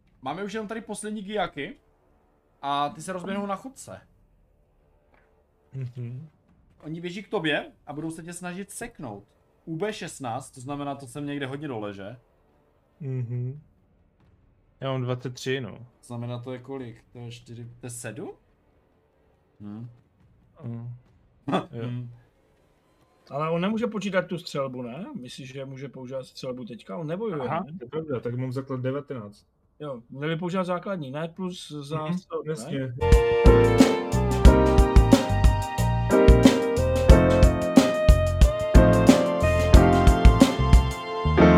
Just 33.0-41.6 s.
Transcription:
Already playing: grand piano G3 A#3 C4 F4 A4, violin section F4 D5 A5, alto saxophone A#4
33.12 kick, closed hi-hat
33.31 muted fingered electric bass stroke
33.44 fingered electric bass A1, grand piano G3 A#3 C4 F4 A4, kick, closed hi-hat
33.64 alto saxophone A4, closed hi-hat
33.78 snare, closed hi-hat
34.12 fingered electric bass B1, alto saxophone G4, closed hi-hat
34.31 snare, closed hi-hat
34.44 fingered electric bass C2, grand piano G3 A#3 C4 D#4 A#4, violin section G4 D#5 A#5, kick, closed hi-hat
34.65 snare
34.78 kick, closed hi-hat
34.96 fingered electric bass A1, kick, closed hi-hat
35.11 snare, closed hi-hat
35.29 fingered electric bass G1, closed hi-hat
35.44 kick, closed hi-hat
35.62 closed hi-hat
35.78 fingered electric bass A#1, closed hi-hat
36.10 grand piano G3 A#3 C4 D#4 G4, alto saxophone A#4, closed hi-hat
36.28 fingered electric bass A#1, kick, closed hi-hat
36.43 snare, closed hi-hat
36.62 closed hi-hat
36.76 fingered electric bass E1, alto saxophone C5, closed hi-hat
36.95 snare, closed hi-hat
37.09 fingered electric bass F1, grand piano F3 A3 C4 D#4 A4, kick, closed hi-hat
37.29 snare
37.43 alto saxophone D#5, kick, closed hi-hat
37.61 muted fingered electric bass stroke, closed hi-hat
37.76 snare, closed hi-hat
37.94 closed hi-hat
38.09 fingered electric bass F1, kick, closed hi-hat
38.26 closed hi-hat
38.41 violin section A4 F5 C6, alto saxophone D#5, kick, closed hi-hat
38.59 muted fingered electric bass stroke, closed hi-hat
38.74 fingered electric bass A1, grand piano F3 A3 C4 D#4 C5, kick, closed hi-hat
38.93 alto saxophone C5, closed hi-hat
39.07 alto saxophone D5, snare, closed hi-hat
39.26 closed hi-hat
39.40 fingered electric bass E1, alto saxophone D#5, open hi-hat
39.59 snare, closed hi-hat
39.73 fingered electric bass F1, grand piano F3 A3 C4 D#4 G4, kick, closed hi-hat
39.77 alto saxophone F5
39.92 snare, closed hi-hat
40.07 kick, closed hi-hat
40.25 fingered electric bass A1, kick, closed hi-hat
40.40 muted fingered electric bass stroke, snare, closed hi-hat
40.59 fingered electric bass C2
40.73 kick, closed hi-hat
40.91 closed hi-hat
41.25 fingered electric bass D#2
41.38 fingered electric bass D#2, grand piano F3 A3 C4 D#4 A4

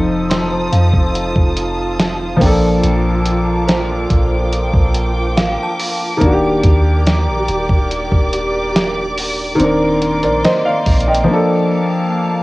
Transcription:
Already playing: 808-style bass F1, grand piano F3 C4 D#4 A4, string section F4 C5 A5 D#6
0.30 synth bell C6, snare, closed hi-hat
0.72 808-style bass F2, synth bell F5, closed hi-hat
0.93 808-style bass F1, kick
1.15 closed hi-hat
1.36 808-style bass F1, kick
1.57 closed hi-hat
2.00 snare, closed hi-hat
2.37 grand piano F3 A#3
2.41 808-style bass A#1, string section A#3 D6, grand piano D4, synth bell G5, kick, open hi-hat
2.46 grand piano A4
2.83 808-style bass A#1, closed hi-hat
3.26 closed hi-hat
3.68 synth bell C5, snare, closed hi-hat
4.10 808-style bass A#1, string section G5, kick, closed hi-hat
4.53 closed hi-hat
4.74 808-style bass A#1, kick
4.95 closed hi-hat
5.37 808-style bass A1, synth bell F5, snare, closed hi-hat
5.63 synth bell A5
5.80 open hi-hat
6.17 grand piano D#3 A#3
6.22 808-style bass D#1, grand piano D4, string section G4 A#4 D5, kick, closed hi-hat
6.26 grand piano F#4
6.33 grand piano G4
6.64 808-style bass D#2, kick, closed hi-hat
7.07 snare, closed hi-hat
7.28 808-style bass A#1
7.48 808-style bass D#1, closed hi-hat
7.69 808-style bass D#1, kick
7.91 closed hi-hat
8.12 808-style bass D#1, kick
8.33 closed hi-hat
8.76 snare, closed hi-hat
9.18 open hi-hat
9.55 grand piano D#3 C4
9.60 808-style bass D#1, string section A#3 C6, grand piano D4, closed hi-hat
9.64 grand piano A#4
10.02 closed hi-hat
10.23 808-style bass A#1, grand piano A#4 D5, closed hi-hat
10.44 grand piano C5 D#5, snare, closed hi-hat
10.65 grand piano D5 F5
10.86 808-style bass A#1, kick, closed hi-hat, open hi-hat
11.00 closed hi-hat
11.07 grand piano D#5 G5
11.14 closed hi-hat
11.24 grand piano F3 A#3
11.28 grand piano D4, string section F5 A5
11.33 grand piano A4

